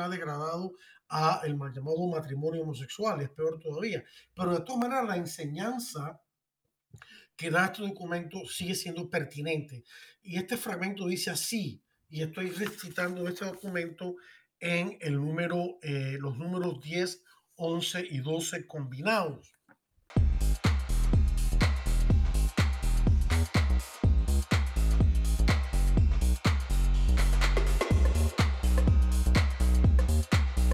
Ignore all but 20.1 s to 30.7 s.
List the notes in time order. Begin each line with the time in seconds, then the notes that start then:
20.17 E1, kick, ride
20.32 ride
20.40 G#1, open hi-hat, ride
20.55 closed hi-hat
20.65 kick, snare, clap, ride
20.79 closed hi-hat, ride
20.89 E1, open hi-hat, ride
21.04 snare, closed hi-hat
21.13 kick, ride
21.27 closed hi-hat, ride
21.37 open hi-hat, ride
21.52 E1, closed hi-hat
21.61 kick, snare, clap, ride
21.76 snare, closed hi-hat
21.86 E1, snare, open hi-hat, ride
22.00 closed hi-hat
22.10 kick, ride
22.25 snare
22.34 G#1, open hi-hat, ride
22.49 closed hi-hat
22.58 kick, snare, clap, ride
22.73 snare, closed hi-hat
22.83 E1, open hi-hat, ride
22.97 closed hi-hat
23.07 kick, open hi-hat
23.21 closed hi-hat
23.31 E2, snare, clap, open hi-hat, ride
23.46 closed hi-hat
23.55 kick, snare, clap, ride
23.70 B1, closed hi-hat
23.79 open hi-hat, ride
23.94 snare, closed hi-hat
24.04 A1, kick, ride
24.18 ride
24.28 C#2, open hi-hat, ride
24.42 closed hi-hat
24.52 kick, snare, clap, ride
24.66 closed hi-hat, ride
24.76 A1, open hi-hat, ride
24.91 snare, closed hi-hat
25.00 kick, ride
25.15 closed hi-hat, ride
25.25 open hi-hat, ride
25.39 A1, closed hi-hat
25.48 kick, snare, clap, ride
25.63 snare, closed hi-hat
25.73 F#1, snare, open hi-hat, ride
25.88 closed hi-hat
25.97 kick, ride
26.11 snare
26.21 B1, open hi-hat, ride
26.36 closed hi-hat
26.45 kick, snare, clap, ride
26.60 snare, closed hi-hat
26.70 F#1, open hi-hat, ride
26.84 closed hi-hat
26.94 open hi-hat
27.08 B1, closed hi-hat
27.18 F#1, snare, clap, open hi-hat, ride
27.33 snare, closed hi-hat, ride
27.42 snare, clap, ride
27.57 snare, closed hi-hat, ride
27.67 snare, open hi-hat, ride
27.81 snare, closed hi-hat, ride
27.91 B1, kick, crash, ride
28.05 cross-stick, closed hi-hat, ride
28.15 D#2, open hi-hat, ride
28.29 closed hi-hat
28.39 kick, snare, clap, ride
28.53 ride
28.63 B1, open hi-hat, ride
28.77 cross-stick, snare, closed hi-hat
28.87 kick, ride
29.02 closed hi-hat, ride
29.12 open hi-hat, ride
29.26 B1, closed hi-hat
29.35 kick, snare, clap, ride
29.50 snare, closed hi-hat
29.60 B1, snare, open hi-hat, ride
29.75 closed hi-hat
29.84 kick, ride
29.99 cross-stick, snare, closed hi-hat
30.08 D#2, open hi-hat, ride
30.23 closed hi-hat
30.32 kick, snare, clap, ride
30.47 snare
30.57 B1, open hi-hat, ride